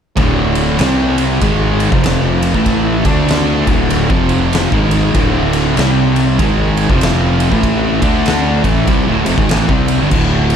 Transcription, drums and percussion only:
0.17 kick loud
0.17 ride medium
0.55 ride medium
0.79 snare loud
0.79 ride loud
1.18 ride medium
1.41 kick loud
1.41 ride loud
1.80 ride medium
1.92 kick loud
2.04 snare loud
2.04 ride loud
2.43 ride medium
2.54 kick loud
2.66 kick medium
2.66 ride loud
3.05 kick loud
3.05 ride medium
3.28 snare loud
3.28 ride loud
3.67 kick loud
3.67 ride medium
3.90 ride loud
4.10 kick loud
4.29 ride medium
4.53 snare loud
4.53 ride loud
4.72 kick loud
4.91 ride medium
5.14 kick loud
5.14 ride loud
5.53 ride medium
5.77 snare loud
5.77 ride loud
6.16 ride medium
6.39 kick loud
6.39 ride loud
6.77 ride medium
6.90 kick loud
7.01 snare loud
7.01 ride loud
7.40 ride medium
7.52 kick loud
7.63 kick loud
7.63 ride loud
8.02 kick loud
8.02 ride medium
8.26 snare loud
8.26 ride loud
8.64 kick loud
8.64 ride medium
8.87 kick loud
8.87 ride loud
9.26 ride medium
9.38 kick loud
9.49 snare loud
9.49 ride loud
9.69 kick loud
9.88 ride medium
10.11 kick loud
10.11 crash loud
10.50 ride medium

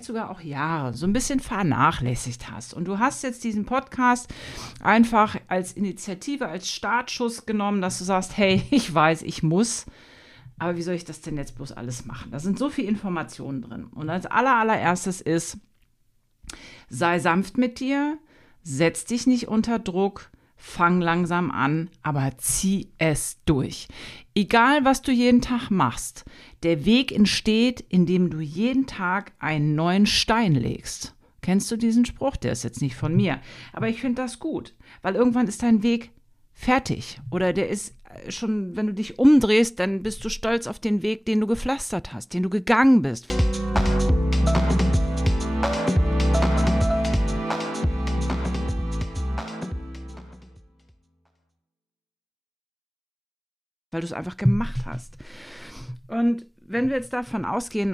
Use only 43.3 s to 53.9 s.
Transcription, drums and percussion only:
43.39 kick loud
43.39 open hi-hat medium
43.54 shaker medium
43.77 clap loud
43.86 open hi-hat medium
44.00 shaker medium
44.09 kick loud
44.33 open hi-hat medium
44.47 shaker medium
44.56 clap loud
44.56 low bongo medium
44.70 low bongo medium
44.70 shaker soft
44.79 open hi-hat medium
44.79 low bongo soft
44.94 kick loud
44.94 shaker medium
45.17 shaker soft
45.26 kick loud
45.26 open hi-hat medium
45.40 shaker medium
45.64 clap loud
45.73 open hi-hat medium
45.88 low bongo medium
45.88 shaker medium
45.96 kick loud
46.20 open hi-hat medium
46.34 shaker medium
46.43 clap loud
46.43 low bongo medium
46.58 shaker soft
46.67 open hi-hat medium
46.67 low bongo medium
46.81 kick loud
46.81 shaker medium
47.05 open hi-hat soft
47.05 shaker soft
47.14 kick loud
47.14 open hi-hat medium
47.28 shaker medium
47.51 clap loud
47.60 open hi-hat medium
47.75 shaker medium
47.84 kick loud
48.07 open hi-hat medium
48.22 shaker medium
48.31 clap loud
48.31 low bongo medium
48.45 low bongo medium
48.45 shaker soft
48.54 open hi-hat medium
48.54 low bongo medium
48.69 kick medium
48.69 shaker medium
48.92 shaker soft
49.01 kick loud
49.01 open hi-hat medium
49.16 shaker medium
49.39 clap loud
49.48 open hi-hat medium
49.62 low bongo medium
49.62 shaker medium
49.72 kick loud
49.95 open hi-hat medium
50.09 shaker medium
50.18 clap loud
50.18 low bongo medium
50.33 low bongo medium
50.33 shaker soft
50.42 open hi-hat medium
50.42 low bongo medium
50.56 kick loud
50.56 shaker medium
50.80 open hi-hat soft
50.80 shaker soft
50.89 kick loud
50.89 open hi-hat medium
51.03 shaker medium
51.26 clap loud
51.35 open hi-hat medium
51.50 shaker medium

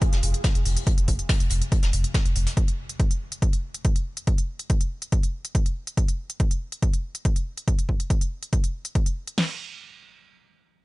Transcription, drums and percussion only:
0.01 kick loud
0.01 closed hi-hat medium
0.13 snare soft
0.13 closed hi-hat medium
0.22 closed hi-hat medium
0.22 open hi-hat loud
0.34 closed hi-hat medium
0.44 kick loud
0.44 snare loud
0.44 closed hi-hat medium
0.55 closed hi-hat medium
0.65 open hi-hat loud
0.65 open hi-hat medium
0.77 closed hi-hat medium
0.87 kick loud
0.87 closed hi-hat medium
0.98 closed hi-hat medium
1.08 kick medium
1.08 closed hi-hat medium
1.08 open hi-hat loud
1.19 closed hi-hat medium
1.29 kick loud
1.29 snare loud
1.29 closed hi-hat medium
1.40 closed hi-hat medium
1.40 closed hi-hat soft
1.49 closed hi-hat medium
1.49 open hi-hat loud
1.62 closed hi-hat medium
1.72 kick loud
1.72 closed hi-hat medium
1.83 snare medium
1.83 closed hi-hat medium
1.93 closed hi-hat medium
1.93 open hi-hat loud
2.04 closed hi-hat medium
2.14 kick loud
2.14 snare loud
2.14 closed hi-hat medium
2.26 closed hi-hat medium
2.35 closed hi-hat medium
2.35 open hi-hat loud
2.46 snare soft
2.46 open hi-hat medium
2.57 kick loud
2.57 closed hi-hat medium
2.68 closed hi-hat medium
2.89 closed hi-hat medium
3.00 kick loud
3.00 closed hi-hat medium
3.11 closed hi-hat medium
3.32 closed hi-hat medium
3.42 kick loud
3.42 closed hi-hat medium
3.53 closed hi-hat medium
3.74 closed hi-hat medium
3.85 kick loud
3.85 closed hi-hat medium
3.96 closed hi-hat medium
4.17 closed hi-hat medium
4.27 kick loud
4.27 closed hi-hat medium
4.38 closed hi-hat medium
4.59 closed hi-hat medium
4.70 kick loud
4.70 closed hi-hat medium
4.81 closed hi-hat medium
5.02 closed hi-hat medium
5.12 kick loud
5.12 closed hi-hat medium
5.23 closed hi-hat medium
5.45 closed hi-hat medium
5.55 kick loud
5.55 closed hi-hat medium
5.66 closed hi-hat medium
5.87 closed hi-hat medium
5.97 kick loud
5.97 closed hi-hat medium
6.08 closed hi-hat medium
6.30 closed hi-hat medium
6.40 kick loud
6.40 closed hi-hat medium
6.51 closed hi-hat medium
6.72 closed hi-hat medium
6.82 kick loud
6.82 closed hi-hat medium
6.94 closed hi-hat medium
7.15 closed hi-hat medium
7.25 kick loud
7.25 closed hi-hat medium
7.36 closed hi-hat medium
7.58 closed hi-hat medium
7.68 kick loud
7.68 closed hi-hat medium
7.79 closed hi-hat medium
7.89 kick medium
8.00 closed hi-hat medium
8.10 kick loud
8.10 closed hi-hat medium
8.21 closed hi-hat medium
8.43 closed hi-hat medium
8.53 kick loud
8.53 closed hi-hat medium
8.64 closed hi-hat medium
8.85 closed hi-hat medium
8.95 kick loud
8.95 closed hi-hat medium
9.06 closed hi-hat medium
9.27 closed hi-hat medium
9.38 snare loud
9.38 crash medium

